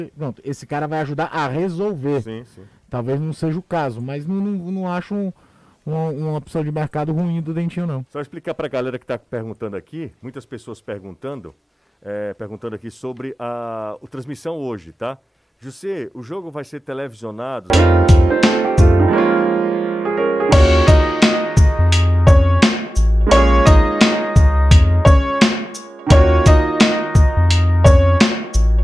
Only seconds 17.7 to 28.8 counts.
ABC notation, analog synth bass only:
X:1
M:4/4
L:1/16
Q:"Swing 16ths" 1/4=86
K:Ebm
V:1 name="Analog synth bass" clef=bass
F,,2 F,, z3 G,,2 z8 | E,,2 z4 z F,,4- F,, z2 =A,,,2 | B,,,2 B,,, z3 D,,2 F,,2 z6 | E,,2 z4 z F,,4- F,, z2 =A,,,2 |]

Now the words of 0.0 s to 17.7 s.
e Pronto, esse cara vai ajudar a resolver. Sim, sim. Talvez não seja o caso, mas não, não, não acho um- uma, uma opção de mercado ruim do Dentinho, não. Só explicar para a galera que está perguntando aqui, muitas pessoas perguntando, é, perguntando aqui sobre a, o transmissão hoje, tá? José, o jogo vai ser televisionado?